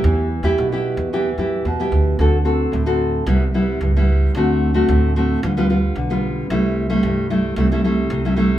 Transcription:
<<
  \new Staff \with { instrumentName = "Nylon-string guitar" } { \time 4/4 \key d \mixolydian \tempo 4 = 112 << { <b e' g'>8 r16 <b e' g'>8 <b e' g'>8. <b e' g'>16 r16 <b e' g'>8 r16 <b e' g'>8. | <c' fis' a'>16 r16 <c' fis' a'>8. <c' fis' a'>8. <g b e'>16 r16 <g b e'>8. <g b e'>8. | <a c' fis'>8. <a c' fis'>8. <a c' fis'>8 <g b f'>16 <g b f'>16 <g b f'>8 r16 <g b f'>8. | <g a e'>8. <g a e'>8. <g a e'>8 <g a e'>16 <g a e'>16 <g a e'>8. <g a e'>16 <g a e'>8 | } \\ { e4 b,4 e4 b,4 | d4 a,4 c4 g,4 | d4 a,4 d4 d4 | c4 g,4 c4 c4 | } >> }
  \new Staff \with { instrumentName = "Upright bass" } { \clef bass \time 4/4 \key d \mixolydian e,8. e,16 b,,8. e,8. fis,8 e,8 d,8 | d,4 d,4 c,4 cis,4 | d,4 d,4 d,4 b,,4 | c,4 c,4 c,4 c,4 | }
>>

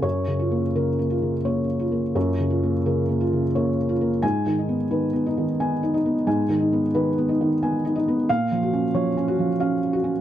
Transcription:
<<
  \new Staff \with { instrumentName = "Felt piano" } { \time 3/4 \key fis \major \tempo 4 = 88 << { cis''4 r2 | r2. | gis''4 r2 | r2. |
eis''4 r2 | } \\ { r8 eis'8 ais'8 eis'8 cis''8 eis'8 | cis''8 eis'8 ais'8 eis'8 cis''8 eis'8 | r8 dis'8 b'8 dis'8 gis''8 dis'8 | gis''8 dis'8 b'8 dis'8 gis''8 dis'8 |
r8 fis'8 cis''8 fis'8 eis''8 fis'8 | } >> }
  \new Staff \with { instrumentName = "Felt piano" } { \time 3/4 \key fis \major \tuplet 3/2 { fis,8 cis8 ais8 cis8 ais8 cis8 ais4 ais8 } | \tuplet 3/2 { fis,8 cis8 ais8 cis8 ais8 cis8 ais4 ais8 } | \tuplet 3/2 { gis,8 dis8 b8 dis8 b8 dis8 b8 dis'8 b8 } | \tuplet 3/2 { gis,8 dis8 b8 dis8 b8 dis8 b8 dis'8 b8 } |
\tuplet 3/2 { ais,8 eis8 cis'8 eis8 cis'8 eis8 cis'4 cis'8 } | }
>>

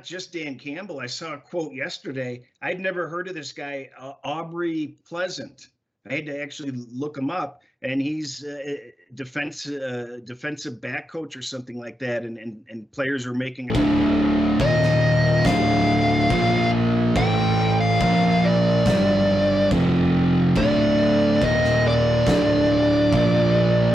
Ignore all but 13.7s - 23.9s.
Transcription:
<<
  \new Staff \with { instrumentName = "Lead electric guitar" } { \time 4/4 \key d \minor \tempo 4 = 70 r4 ees''4 f''4. r8 | g''8. f''8. d''4. r4 | d''4 ees''8 d''2~ d''8 | }
  \new Staff \with { instrumentName = "Distorted electric guitar" } { \clef bass \time 4/4 \key d \minor <d, a, d>4 <ees, bes, ees>4 <d, a, d>4 <bes, f bes>4 | <a, e a>4 <bes, f bes>4 <g, d g>4 <f, c f>4 | <d, a, d>4 <ees, bes, ees>4 <d, a, d>4 <bes, f bes>4 | }
  \new Staff \with { instrumentName = "Fingered electric bass" } { \clef bass \time 4/4 \key d \minor d,,4 ees,,4 d,,4 bes,,4 | a,,4 bes,,4 g,,4 f,,4 | d,,4 ees,,4 d,,4 bes,,4 | }
  \new DrumStaff \with { instrumentName = "Drums" } \drummode { \time 4/4 <cymc bd>4 <cymc bd>16 sn8. <cymc bd sn>4 <cymc bd>4 | <cymc bd>4 <cymc bd>4 <cymc bd sn>4 <cymc bd>4 | <cymc bd>4 <cymc bd>16 sn8. <cymc bd sn>4 <cymc bd>4 | }
>>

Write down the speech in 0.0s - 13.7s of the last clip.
just Dan Campbell. I saw a quote yesterday. I'd never heard of this guy, uh, Aubrey Pleasant. I had to actually look him up, and he's a defense uh, defensive back coach or something like that. And, and and players were making